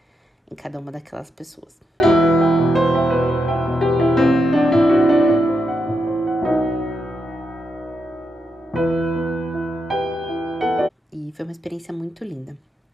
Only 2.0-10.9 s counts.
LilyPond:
\new Staff \with { instrumentName = "Upright piano" } { \time 6/8 \key e \minor \tempo 4. = 54 << { <e,, e,>16 b'16 <e'' g''>16 b,16 b'16 <e'' g''>16 b,16 b'16 <e'' g''>16 b,16 b'16 <e'' g''>16 | a,,16 c''16 fis''16 a,16 c''16 fis''16 a,16 c''16 fis''16 a,16 c''16 fis''16 | <b,, b' fis''>2. | e,8 b8 e'8 g'8 e'8 b8 | } \\ { e'4 c''8 b'4 g'16 e'16 | c'8 d'16 e'16 fis'16 d'16 e'4. | dis'4. r4. | <e' b'>4. <b' g''>4 <a' fis''>16 <fis' d''>16 | } >> }